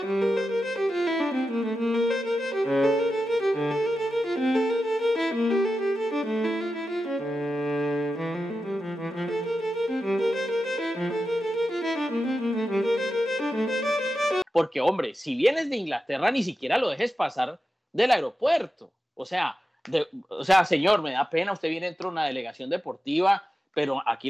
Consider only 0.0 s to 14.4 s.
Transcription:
X:1
M:6/8
L:1/16
Q:3/8=67
K:Gdor
V:1 name="Viola"
G, B c B c G F E D C B, A, | [K:Dm] B, B c B c G ^C, A B A B G | D, A B A B F C A B A B E | B, G A G A D A, E F E F ^C |
D,6 E, F, A, G, F, E, | [K:F] F, A B A B C G, B c B c E | F, A B A B F E D B, C B, A, | G, B c B c D A, c d c d ^F |]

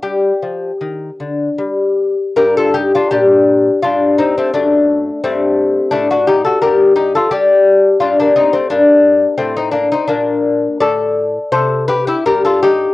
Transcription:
X:1
M:3/4
L:1/16
Q:1/4=85
K:Gm
V:1 name="Lute"
G8 z4 | [GB] [FA] [EG] [DF] [DG]4 [DF]2 [CE] [A,C] | [A,D]4 [A,C]4 [A,D] [D^F] [EG] [FA] | [GB]2 [EG] [FA] [DG]4 [DF] [B,D] [CE] [A,C] |
[B,D]4 [A,C] [CE] [B,D] [CE] [B,D]4 | [Ad]4 [Ac]2 [G=B] [=EG] [G_B] [FA] [_EG]2 |]
V:2 name="Lute" clef=bass
G,2 F,2 E,2 D,2 G,4 | G,,4 B,,4 G,,4 | ^F,,4 G,,4 A,,4 | G,,4 G,4 G,,4 |
G,,4 A,,4 B,,4 | A,,4 C,4 G,,4 |]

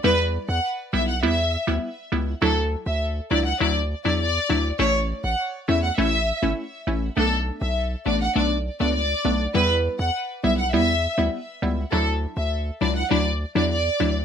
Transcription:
X:1
M:4/4
L:1/16
Q:1/4=101
K:Edor
V:1 name="Violin section"
B z2 f z2 e f e3 z4 z | A z2 e z2 d f d z2 d d3 z | c z2 f z2 e f e3 z4 z | A z2 e z2 d f d z2 d d3 z |
B z2 f z2 e f e3 z4 z | A z2 e z2 d f d z2 d d3 z |]
V:2 name="Synth stab"
[G,B,E]4 z2 [G,B,E] z [G,B,E] z2 [G,B,E] z2 [G,B,E] z | [F,DE]4 z2 [F,DE] z [F,DE] z2 [F,DE] z2 [F,DE] z | [A,CE]4 z2 [A,CE] z [A,CE] z2 [A,CE] z2 [A,CE] z | [A,B,D]4 z2 [A,B,D] z [A,B,D] z2 [A,B,D] z2 [A,B,D] z |
[G,B,E]4 z2 [G,B,E] z [G,B,E] z2 [G,B,E] z2 [G,B,E] z | [F,DE]4 z2 [F,DE] z [F,DE] z2 [F,DE] z2 [F,DE] z |]
V:3 name="808-style bass" clef=bass
E,,3 E,, z2 B,,,2 E,,3 D,, z2 C,,2 | D,,3 D,,3 C,,2 D,,3 E,,3 D,,2 | A,,,3 A,,, z2 E,,2 A,,,3 G,,, z2 A,,,2 | B,,,3 B,,,3 A,,,2 B,,,3 C,,3 B,,,2 |
E,,3 E,, z2 B,,,2 E,,3 D,, z2 C,,2 | D,,3 D,,3 C,,2 D,,3 E,,3 D,,2 |]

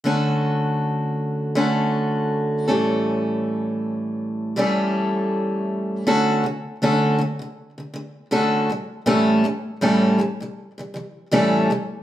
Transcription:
X:1
M:4/4
L:1/16
Q:"Swing 16ths" 1/4=80
K:D
V:1 name="Steel-string acoustic guitar" clef=bass
[D,A,CFA]8 [D,A,CFA]6 [A,,E,G,A,CA]2- | [A,,E,G,A,CA]8 [A,,E,G,A,CA]8 | [D,A,CFA]2 [D,A,]2 [D,A,CFA]2 [D,A,] [D,A,]2 [D,A,] [D,A,]2 [D,A,CFA]2 [A,,E,G,]2 | [A,,E,G,A,CA]2 [A,,E,G,]2 [A,,E,G,A,CA]2 [A,,E,G,] [A,,E,G,]2 [A,,E,G,] [A,,E,G,]2 [A,,E,G,A,CA]2 [A,,E,G,]2 |]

